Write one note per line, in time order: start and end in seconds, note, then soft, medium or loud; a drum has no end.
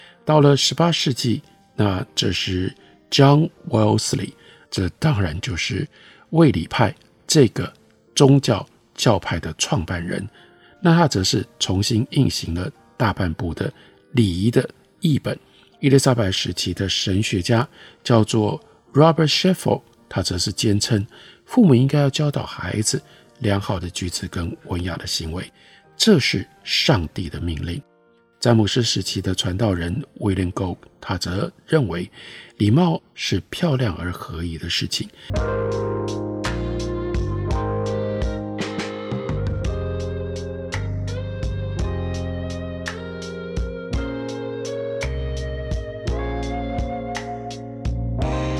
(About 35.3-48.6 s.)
35.34 37.45 G#3 medium
35.34 37.46 D#4 medium
35.34 37.47 F4 medium
35.34 kick loud
35.34 closed hi-hat medium
35.38 36.40 G#1 loud
35.38 37.48 G4 medium
35.38 37.49 A#4 medium
35.38 35.45 B4 medium
35.48 37.53 C5 medium
35.72 closed hi-hat soft
36.08 closed hi-hat medium
36.44 37.12 A#1 medium
36.44 37.48 F4 medium
36.44 clap loud
36.44 closed hi-hat medium
36.80 closed hi-hat soft
37.14 37.47 G1 medium
37.14 kick medium
37.14 closed hi-hat medium
37.48 39.60 G#3 medium
37.48 39.61 D#4 medium
37.48 kick loud
37.48 closed hi-hat medium
37.52 39.26 G#1 medium
37.52 37.62 D#4 medium
37.52 39.62 A#4 medium
37.52 39.63 C5 medium
37.52 39.62 G5 medium
37.86 38.20 G4 medium
37.86 closed hi-hat soft
38.22 38.33 A#4 medium
38.22 kick medium
38.22 closed hi-hat medium
38.60 39.12 G#4 medium
38.60 39.65 A#4 medium
38.60 snare medium
38.78 snare medium
39.12 39.35 G4 medium
39.12 mid tom medium
39.29 39.63 G1 medium
39.29 mid tom loud
39.47 floor tom loud
39.61 41.74 F3 medium
39.61 41.75 C4 soft
39.61 kick medium
39.61 closed hi-hat medium
39.66 40.69 F1 medium
39.66 41.76 G4 soft
39.66 41.77 G#4 soft
39.66 40.73 C5 medium
39.66 41.78 D#5 medium
40.00 closed hi-hat soft
40.36 closed hi-hat soft
40.72 41.40 G1 medium
40.72 40.83 A#4 medium
40.72 finger snap medium
40.72 closed hi-hat medium
41.08 41.82 C5 medium
41.08 closed hi-hat soft
41.43 41.76 G1 medium
41.43 kick medium
41.43 closed hi-hat soft
41.76 43.58 F1 medium
41.76 43.88 F3 medium
41.76 43.89 C4 medium
41.76 kick loud
41.76 closed hi-hat medium
41.80 43.90 G4 soft
41.80 43.91 G#4 soft
41.80 43.92 C5 medium
41.80 42.90 D#5 medium
42.14 closed hi-hat soft
42.50 closed hi-hat soft
42.86 43.94 A#4 medium
42.86 finger snap loud
42.86 closed hi-hat medium
43.22 closed hi-hat soft
43.57 43.94 G#1 medium
43.57 kick medium
43.57 closed hi-hat soft
43.90 46.02 A#2 medium
43.90 46.03 A#3 soft
43.90 46.04 C#4 medium
43.90 kick loud
43.90 closed hi-hat medium
43.95 46.05 G#4 soft
43.95 46.06 A#4 medium
43.95 44.66 C5 medium
44.29 closed hi-hat soft
44.65 45.03 C#5 medium
44.65 closed hi-hat soft
45.01 45.72 C2 medium
45.01 46.09 D#5 medium
45.01 finger snap loud
45.01 closed hi-hat medium
45.37 closed hi-hat soft
45.71 46.04 G#1 medium
45.71 kick medium
45.71 closed hi-hat soft
46.05 47.83 A#1 medium
46.05 48.17 A#2 medium
46.05 48.18 A#3 medium
46.05 48.19 C#4 medium
46.05 kick loud
46.05 closed hi-hat medium
46.09 48.20 G#4 medium
46.09 46.17 C5 medium
46.09 47.47 F5 medium
46.19 48.24 C#5 medium
46.43 closed hi-hat soft
46.78 kick medium
46.78 closed hi-hat soft
47.15 finger snap loud
47.15 closed hi-hat medium
47.51 closed hi-hat soft
47.85 48.19 A#1 medium
47.85 kick medium
47.85 closed hi-hat soft
48.18 48.59 C3 medium
48.18 48.59 A#3 medium
48.18 48.59 D#4 medium
48.18 kick loud
48.18 crash loud
48.23 48.59 C2 loud
48.23 48.59 G4 medium
48.23 48.30 B4 medium
48.32 48.59 C5 medium